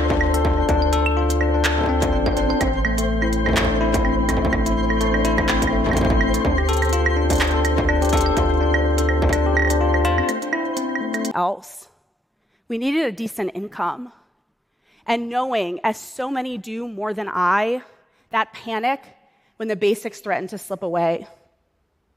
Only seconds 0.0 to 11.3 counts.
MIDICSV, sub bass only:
0, 0, Header, 1, 2, 480
1, 0, Start_track
1, 0, Key_signature, 0, "minor"
1, 0, Tempo, 480000
1, 687, Time_signature, 4, 2, 24, 8
1, 11313, End_track
2, 0, Start_track
2, 0, Title_t, "Sub bass"
2, 0, Program_c, 0, 38
2, 0, Note_on_c, 0, 38, 94
2, 630, Note_off_c, 0, 38, 0
2, 687, Note_on_c, 0, 38, 95
2, 2128, Note_on_c, 0, 33, 82
2, 2142, Note_off_c, 0, 38, 0
2, 2295, Note_off_c, 0, 33, 0
2, 2368, Note_on_c, 0, 33, 83
2, 2535, Note_off_c, 0, 33, 0
2, 2608, Note_on_c, 0, 33, 91
2, 4470, Note_off_c, 0, 33, 0
2, 4527, Note_on_c, 0, 33, 91
2, 6390, Note_off_c, 0, 33, 0
2, 6447, Note_on_c, 0, 38, 94
2, 8309, Note_off_c, 0, 38, 0
2, 8368, Note_on_c, 0, 38, 95
2, 10047, Note_on_c, 0, 40, 88
2, 10062, Note_off_c, 0, 38, 0
2, 10215, Note_off_c, 0, 40, 0
2, 11313, End_track
0, 0, End_of_file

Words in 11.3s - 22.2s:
else. We needed a decent income. And knowing, as so many do more than I, that panic when the basics threaten to slip away.